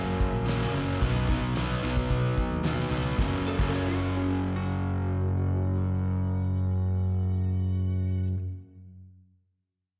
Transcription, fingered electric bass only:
0.00 0.14 F#2 medium
0.33 0.65 A#1 medium
0.74 0.95 F#1 medium
1.02 1.34 B1 medium
1.41 1.74 B1 medium
1.82 2.04 B1 medium
2.10 2.31 B2 loud
2.51 2.83 D#2 medium
2.91 3.12 C#2 medium
3.19 3.33 F#1 medium
3.59 8.32 F#1 medium

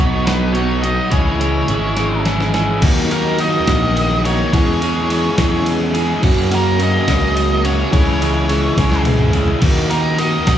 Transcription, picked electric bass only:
0.00 0.98 B1 medium
1.12 1.62 C#2 medium
1.69 2.69 G#1 medium
2.82 3.57 D#2 loud
3.67 4.42 A#1 loud
4.54 5.28 E2 medium
5.38 6.13 E2 loud
6.23 6.97 F#2 medium
7.08 7.82 C#2 loud
7.93 8.67 C#2 medium
8.77 9.52 C#2 loud
9.62 10.37 D#2 medium
10.47 10.57 A#1 loud

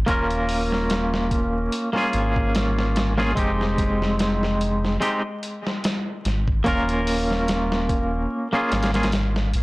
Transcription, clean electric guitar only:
0.06 1.89 A#3 loud
0.06 1.89 C#4 medium
0.06 1.90 F4 medium
0.11 1.91 A#4 loud
1.93 3.12 A#3 medium
1.93 3.13 C#4 medium
1.93 3.13 F4 medium
1.98 3.14 G#4 loud
3.18 3.32 A#3 medium
3.18 3.32 C#4 medium
3.18 3.33 F4 medium
3.18 3.33 G#4 medium
3.35 4.96 G#3 medium
3.35 4.96 C4 medium
3.35 4.97 D#4 medium
3.35 4.98 G4 medium
5.00 5.21 G#3 medium
5.00 5.21 C4 medium
5.00 5.22 D#4 medium
5.00 5.22 G4 medium
6.64 8.47 A#3 loud
6.64 8.47 C#4 medium
6.64 8.48 F4 medium
6.64 8.49 A#4 loud
8.53 8.89 A#3 medium
8.53 8.90 C#4 medium
8.53 8.90 F4 medium
8.53 8.90 G#4 loud
8.94 9.10 A#3 medium
8.94 9.11 C#4 medium
8.94 9.11 F4 medium
8.94 9.11 G#4 medium

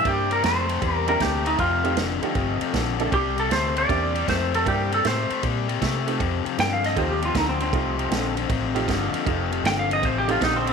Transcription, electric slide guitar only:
0.07 0.31 G4 medium
0.33 0.44 A#4 medium
0.46 0.96 C5 medium
0.96 1.07 A#4 medium
1.09 1.21 A#4 medium
1.22 1.46 G4 medium
1.47 1.59 D#4 medium
1.60 1.97 F4 loud
3.14 3.38 G4 medium
3.40 3.51 A4 medium
3.52 3.77 C5 medium
3.78 4.27 D5 loud
4.29 4.54 C5 medium
4.55 4.67 A4 medium
4.68 4.92 G4 medium
4.94 5.06 A4 medium
5.07 5.43 C5 medium
6.60 6.71 G5 medium
6.73 6.84 F5 medium
6.86 6.97 D#5 medium
6.98 7.10 C5 medium
7.11 7.22 G4 medium
7.25 7.36 F4 medium
7.37 7.49 D#4 medium
7.49 7.61 C4 medium
7.62 8.73 C4 medium
9.67 9.78 G5 loud
9.79 9.91 F5 medium
9.93 10.04 D#5 medium
10.05 10.16 C5 medium
10.18 10.29 G4 medium
10.31 10.42 F4 medium
10.44 10.55 D#4 medium
10.56 10.67 C4 medium
10.69 10.73 C4 medium

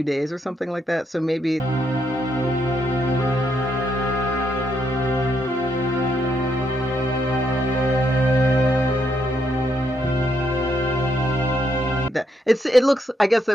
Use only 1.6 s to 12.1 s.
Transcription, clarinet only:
1.68 2.45 D#4 medium
2.44 3.21 F4 medium
3.20 4.74 G#4 medium
4.72 5.49 G4 medium
5.48 6.63 F4 medium
6.62 7.77 G4 medium
7.75 8.88 C5 medium
8.89 9.29 G#4 medium
9.27 9.76 G4 medium
10.03 11.19 F4 medium
11.17 11.56 D#4 medium
11.55 12.08 C#4 soft

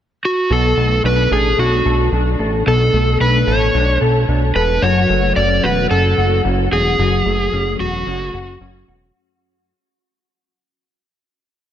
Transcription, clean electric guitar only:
0.50 2.65 B2 medium
0.50 1.31 A4 medium
0.77 2.92 A3 medium
1.04 1.57 D4 medium
1.31 1.85 A4 medium
1.59 2.11 D4 medium
1.86 2.39 A4 medium
2.12 3.19 D4 medium
2.39 2.66 A4 medium
2.66 4.82 B2 medium
2.66 3.47 A4 medium
2.93 5.09 A3 medium
3.20 3.73 D4 medium
3.47 4.01 A4 medium
3.74 4.27 D4 medium
4.01 4.55 A4 medium
4.28 4.88 D4 medium
4.55 4.82 A4 medium
4.82 6.98 F#2 medium
4.82 5.62 F#4 medium
5.09 7.25 A3 medium
5.36 5.90 C#4 medium
5.63 6.17 F#4 medium
5.90 6.44 C#4 medium
6.17 6.71 F#4 medium
6.44 7.52 C#4 medium
6.71 6.99 F#4 medium
6.99 9.70 F#2 medium
6.99 7.79 F#4 medium
7.25 9.70 A3 medium
7.52 8.06 C#4 medium
7.79 8.33 F#4 medium
8.07 8.60 C#4 medium
8.33 8.87 F#4 medium
8.61 9.70 C#4 medium
8.88 9.70 F#4 medium

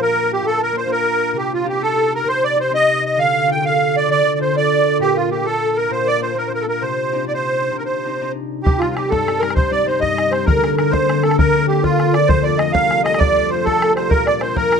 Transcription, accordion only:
0.02 0.32 A#4 medium
0.33 0.46 G4 medium
0.46 0.61 A4 medium
0.63 0.76 A#4 medium
0.77 0.91 C5 medium
0.92 1.37 A#4 medium
1.38 1.52 G4 medium
1.54 1.67 F4 medium
1.69 1.82 G4 medium
1.83 2.13 A4 medium
2.15 2.28 A#4 medium
2.28 2.44 C5 loud
2.44 2.58 D5 medium
2.60 2.72 C5 medium
2.75 3.04 D#5 loud
3.06 3.19 D#5 medium
3.19 3.50 F5 loud
3.51 3.65 G5 medium
3.65 3.96 F5 medium
3.97 4.10 D5 medium
4.11 4.33 D5 loud
4.35 4.39 D5 medium
4.42 4.56 C5 medium
4.57 4.98 D5 loud
5.01 5.17 G4 loud
5.16 5.30 F4 medium
5.31 5.46 G4 medium
5.46 5.77 A4 medium
5.77 5.91 A#4 medium
5.92 6.08 C5 medium
6.07 6.21 D5 loud
6.22 6.37 C5 medium
6.38 6.49 A#4 medium
6.48 6.52 C5 medium
6.55 6.64 A#4 medium
6.61 6.66 A4 medium
6.69 6.83 A#4 medium
6.82 7.25 C5 medium
7.28 7.33 D5 medium
7.34 7.77 C5 medium
7.78 7.83 A#4 medium
7.86 8.32 C5 medium
8.63 8.80 G4 medium
8.79 8.95 F4 medium
8.95 9.10 G4 medium
9.10 9.41 A4 medium
9.39 9.53 A#4 medium
9.55 9.72 C5 medium
9.72 9.87 D5 medium
9.87 10.00 C5 medium
10.01 10.32 D#5 medium
10.31 10.45 C5 medium
10.46 10.75 A#4 medium
10.77 10.92 A#4 medium
10.91 11.23 C5 medium
11.23 11.36 A4 medium
11.38 11.66 A#4 loud
11.68 11.83 G4 medium
11.83 12.14 F4 medium
12.13 12.28 D5 medium
12.28 12.44 C5 loud
12.43 12.59 D5 medium
12.58 12.72 D#5 medium
12.73 13.02 F5 medium
13.04 13.19 D#5 loud
13.18 13.50 D5 loud
13.50 13.65 C5 medium
13.65 13.93 A4 loud
13.96 14.11 C5 medium
14.10 14.26 A#4 medium
14.27 14.41 D5 medium
14.41 14.56 C5 medium
14.56 14.80 A#4 medium

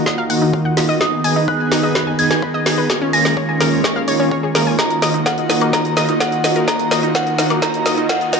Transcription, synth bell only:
0.00 0.91 F#5 loud
1.01 1.43 D#6 loud
1.48 2.09 F#6 medium
2.19 3.04 G#6 loud
3.13 4.69 A#6 medium
4.79 5.21 A#5 medium
5.26 5.71 F#5 medium
5.73 6.16 A#5 medium
6.20 6.66 F#5 medium
6.68 7.10 A#5 loud
7.15 7.60 F#5 medium
7.62 8.05 A#5 medium
8.09 8.39 F#5 medium

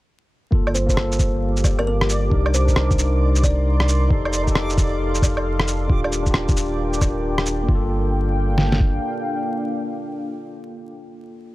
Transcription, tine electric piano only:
0.51 0.85 A#3 medium
0.51 0.86 F4 medium
0.55 0.87 A4 medium
0.86 2.28 A#3 medium
0.86 2.30 F4 medium
0.94 2.32 A4 medium
2.30 2.64 D4 medium
2.30 2.65 D#4 medium
2.30 2.66 A#4 medium
2.65 4.07 D4 medium
2.65 4.07 D#4 medium
2.73 4.11 A#4 medium
4.08 4.42 D#4 medium
4.08 4.44 G4 medium
4.08 4.45 A4 medium
4.43 5.86 D#4 medium
4.48 5.88 G4 medium
4.48 5.90 A4 loud
5.88 6.22 D4 medium
5.88 6.23 F4 medium
5.88 6.24 G4 medium
6.23 6.96 D4 medium
6.27 7.00 F4 medium
6.27 7.02 G4 medium
6.98 7.65 D4 medium
6.98 7.67 F4 medium
7.06 7.69 G4 medium
7.63 10.65 A#3 medium
7.69 10.71 F4 medium
7.75 10.77 A4 medium

